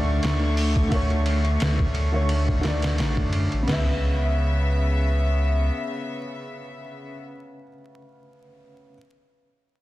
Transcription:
Already playing: sub bass D2, upright piano D3 A3 C#5 D5, string section D3 A3 C#6
0.23 sub bass D2, snare, ride
0.57 open hi-hat
0.76 kick
0.88 sub bass D2, upright piano D3 A3, kick, ride
0.95 upright piano C#5
1.10 ride
1.26 ride
1.45 ride
1.60 sub bass D2, snare, ride
1.79 kick
1.95 ride
2.12 upright piano D3 A3 C#5
2.29 ride
2.48 kick
2.61 upright piano D3 A3, ride
2.65 sub bass D2, upright piano D5, snare
2.82 snare, ride
2.98 sub bass A1, snare, ride
3.17 sub bass F#2, kick
3.33 ride
3.52 sub bass A1, ride
3.63 upright piano C#3
3.68 sub bass C#2, string section C#3 B3 E5, upright piano B3, snare, floor tom, crash
3.73 upright piano E5

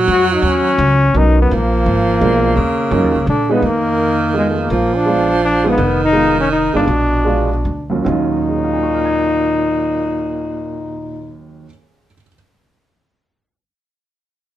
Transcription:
Already playing: tenor saxophone F#3
0.08 upright bass F2, trombone F#4
0.35 trombone D#4
0.42 upright bass D#2, trombone C#4
0.78 upright bass C#2
1.14 upright bass B1, grand piano F#3 B3 C#4 D#4 A#4, trombone D#4
1.42 trombone B3
1.51 upright bass A#1, tenor saxophone F3, trombone A#3
1.86 upright bass G#1
2.21 upright bass B1, grand piano B2 G#3 D4 F4 A#4
2.55 upright bass D#2, tenor saxophone C#3
2.91 upright bass F#2, grand piano F#3 C#4 D#4 F4 A#4
3.03 upright bass D#2
3.16 upright bass C#2
3.27 upright bass A#2, tenor saxophone D3, trombone D4
3.49 grand piano G#3 B3 D#4 F4 B4, trombone B3
3.62 upright bass F2, tenor saxophone D#3, trombone A#3
4.34 grand piano G#3 B3 D#4 F4
4.38 trombone G#3
4.50 trombone A3
4.60 trombone A#3
4.70 upright bass A#1, tenor saxophone F3
4.96 trombone D4
5.06 grand piano G#3 B3 D4 F4
5.44 trombone D4
5.64 grand piano G#3 B3 D#4 F4
5.68 trombone B3
5.77 upright bass F1, tenor saxophone D#3
6.04 trombone D#4
6.13 grand piano G#3 B3 D#4 F4
6.40 trombone C#4
6.52 trombone D#4
6.73 upright bass G#1, grand piano G#3 B3 D4 F4, trombone D4
6.87 upright bass A#1, tenor saxophone B2
7.25 grand piano G#3 B3 D4 F4
7.65 upright bass D2
7.90 grand piano D#2 F#3 A#3 C#4 F4
8.04 grand piano D#2 D#3 F#3 C#4 F4, upright bass D#2, tenor saxophone A#2
8.09 trombone D#4
8.49 grand piano G#4
8.56 grand piano C#5
8.64 grand piano F5
8.73 grand piano G#5
8.83 grand piano C#6
8.94 grand piano F6
9.05 grand piano G#6

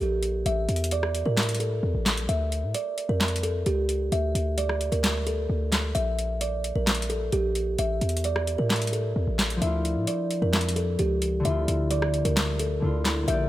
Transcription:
0.00 808-style bass A#1, kalimba G4, closed hi-hat
0.23 closed hi-hat
0.46 808-style bass A1, kalimba E5, closed hi-hat
0.69 808-style bass E2, closed hi-hat
0.76 closed hi-hat
0.84 closed hi-hat
0.91 kalimba D5, closed hi-hat
1.03 cross-stick
1.15 closed hi-hat
1.26 808-style bass A2, kalimba A#4
1.37 snare, clap, closed hi-hat
1.43 closed hi-hat
1.49 closed hi-hat
1.54 closed hi-hat
1.60 kalimba A4, closed hi-hat
1.83 808-style bass E2
1.95 808-style bass A1
2.06 snare, clap, closed hi-hat
2.17 808-style bass A#1, closed hi-hat
2.29 808-style bass D2, kalimba E5, closed hi-hat
2.52 closed hi-hat
2.63 808-style bass A2
2.74 kalimba D5, closed hi-hat
2.98 closed hi-hat
3.09 808-style bass F2, kalimba A#4
3.21 snare, clap, closed hi-hat
3.28 closed hi-hat
3.36 closed hi-hat
3.43 kalimba A4, closed hi-hat
3.66 808-style bass C#2, kalimba G4, closed hi-hat
3.89 closed hi-hat
4.12 808-style bass D2, kalimba E5, closed hi-hat
4.35 808-style bass D2, closed hi-hat
4.58 kalimba D5, closed hi-hat
4.69 cross-stick
4.81 closed hi-hat
4.92 808-style bass D2, kalimba A#4, closed hi-hat
5.04 snare, clap, closed hi-hat
5.27 kalimba A4, closed hi-hat
5.49 808-style bass D2
5.72 snare, clap, closed hi-hat
5.95 808-style bass A#1, kalimba E5, closed hi-hat
6.19 closed hi-hat
6.41 kalimba D5, closed hi-hat
6.64 closed hi-hat
6.75 808-style bass A#1, kalimba A#4
6.87 snare, clap, closed hi-hat
6.95 closed hi-hat
7.02 closed hi-hat
7.10 kalimba A4, closed hi-hat
7.32 808-style bass A#1, kalimba G4, closed hi-hat
7.55 closed hi-hat
7.79 808-style bass A1, kalimba E5, closed hi-hat
8.01 808-style bass E2, closed hi-hat
8.09 closed hi-hat
8.17 closed hi-hat
8.24 kalimba D5, closed hi-hat
8.36 cross-stick
8.47 closed hi-hat
8.58 808-style bass A2, kalimba A#4
8.70 snare, clap, closed hi-hat
8.76 closed hi-hat
8.82 closed hi-hat
8.87 closed hi-hat
8.93 kalimba A4, closed hi-hat
9.16 808-style bass E2
9.27 808-style bass A1
9.39 snare, clap, closed hi-hat
9.50 808-style bass A#1, closed hi-hat
9.57 harp F3 D4
9.62 808-style bass D2, harp E4, kalimba E5, closed hi-hat
9.67 harp F4
9.85 closed hi-hat
9.96 808-style bass A2
10.07 kalimba D5, closed hi-hat
10.31 closed hi-hat
10.42 808-style bass F2, kalimba A#4
10.53 snare, clap, closed hi-hat
10.61 closed hi-hat
10.69 closed hi-hat
10.76 kalimba A4, closed hi-hat
10.99 808-style bass C#2, kalimba G4, closed hi-hat
11.22 closed hi-hat
11.40 harp D3 D4
11.45 808-style bass D2, harp E4, kalimba E5, closed hi-hat
11.50 harp F4
11.68 808-style bass D2, closed hi-hat
11.91 kalimba D5, closed hi-hat
12.02 cross-stick
12.14 closed hi-hat
12.25 808-style bass D2, kalimba A#4, closed hi-hat
12.37 snare, clap, closed hi-hat
12.59 kalimba A4, closed hi-hat
12.80 808-style bass D2, harp D3 D4 E4
12.85 harp F4
13.05 snare, clap, closed hi-hat
13.23 harp A#3 F4
13.28 808-style bass A#1, harp G4, kalimba E5, closed hi-hat
13.33 harp D5

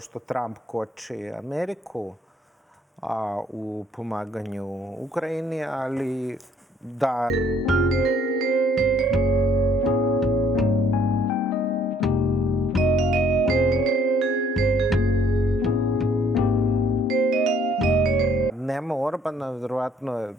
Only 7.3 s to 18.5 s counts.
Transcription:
Already playing: upright bass F1, tine electric piano A3 C4 D#4 F#4
7.33 vibraphone A4
7.65 upright bass F1, tine electric piano C4 C#4 F4
7.69 vibraphone F4, tine electric piano G#4
7.91 vibraphone C5
8.05 vibraphone A#4
8.41 vibraphone C5
8.77 upright bass G1, vibraphone C5
8.99 vibraphone C#5
9.10 upright bass F#1, tine electric piano A#3 C#4 F4
9.15 tine electric piano G#4
9.83 upright bass A1, tine electric piano B3 C#4 E4 G#4
10.22 upright bass A1
10.55 upright bass G#1, tine electric piano G3 A#3 C4 D#4
10.93 tine electric piano G#5
11.30 tine electric piano G5
11.52 tine electric piano D#5
12.00 upright bass F1, tine electric piano G#3 A#3 D#4 G4
12.72 upright bass F1, tine electric piano F#3 C4 D#4 F#4
12.77 tine electric piano A3, vibraphone D#5
12.99 vibraphone F5
13.13 vibraphone D#5
13.45 upright bass F1, tine electric piano C4 C#4 F4 G#4
13.50 vibraphone C5
13.72 vibraphone C#5
13.86 vibraphone C5
14.22 vibraphone G#4
14.56 upright bass G1, vibraphone C5
14.80 vibraphone G#4
14.90 upright bass F#1, tine electric piano A3 C#4 F4 G#4
14.97 tine electric piano A#3
15.62 upright bass A1, tine electric piano B3 C4 E4
15.66 tine electric piano C#4 G#4
16.00 upright bass A1
16.35 upright bass G#1, tine electric piano A#3 C4 D#4 G4
17.10 vibraphone C5
17.33 vibraphone D#5
17.46 vibraphone F5
17.78 upright bass F1, tine electric piano G#3 A#3 D#4 G4
17.83 vibraphone D#5
18.06 vibraphone C#5
18.20 vibraphone C5

